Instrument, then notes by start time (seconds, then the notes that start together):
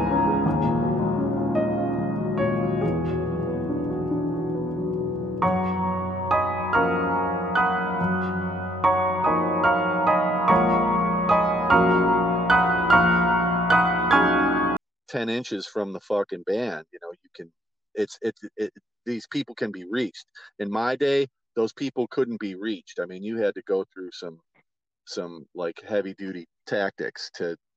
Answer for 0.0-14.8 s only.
grand piano
Already playing: C#2 G#2 E3 B3 G#5 A#5
0.11 C#4
0.27 G#4
0.46 D#2
0.64 A#2
0.81 F#3
0.99 G#3
1.18 C#4
1.37 F4
1.55 C#4 D#5
1.78 F4
1.98 G#3
2.18 F#3
2.38 A#2 C#5
2.63 F#3
2.81 E2 G#4
3.04 B2
3.25 F#3
3.47 B3
3.69 D4
3.90 F#4
4.11 D4
4.34 F#4
4.55 B3
4.77 F#3
4.98 B2
5.21 F#3
5.42 F#2 C#5 F#5 A#5 C#6
6.31 D#5 G#5 B5 D#6
6.73 F3 A#3 C#4 A#4 F5 A#5 C#6 F6
7.55 F#5 B5 D#6 F#6
8.01 F#2
8.84 C#5 F#5 A#5 C#6
9.24 F3 A#3 D#4 A#4 D#5 G#5 B5 D#6
9.64 F5 A#5 C#6 F6
10.07 D#5 G#5 B5 D#6
10.48 A#1 G#3 A#3 F4 A#4 C#5 F#5 A#5 C#6
11.29 D#5 G#5 B5 D#6
11.70 A#1 F#3 C#4 F#4 A#4 F5 A#5 C#6 F6
12.50 F#5 B5 D#6 F#6
12.90 A#1 F5 A#5 C#6 F6
13.70 F#5 B5 D#6 F#6
14.11 F#3 C#4 D#4 G#4 G#5 C#6 F6 G#6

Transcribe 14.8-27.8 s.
10 inches from the fucking band you know you can it's it's it, these people can be reached. In my day those people couldn't be reached. I mean you had to go through some some like heavy duty tactics to